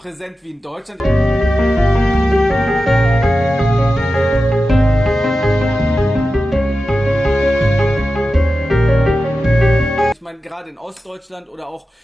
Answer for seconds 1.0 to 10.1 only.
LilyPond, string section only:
\new Staff \with { instrumentName = "String section" } { \clef bass \time 5/4 \key des \lydian \tempo 4 = 164 << { <f g'>1~ <f g'>4 | <des aes'>1~ <des aes'>4 | <c ees'>1~ <c ees'>4 | <des f'>1~ <des f'>4 |
<ees g>1~ <ees g>4 | } \\ { bes1~ bes4~ | bes1~ bes4 | aes1~ aes4 | aes1~ aes4 |
des'1~ des'4 | } >> }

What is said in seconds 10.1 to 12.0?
Ich meine, gerade in Ostdeutschland oder auch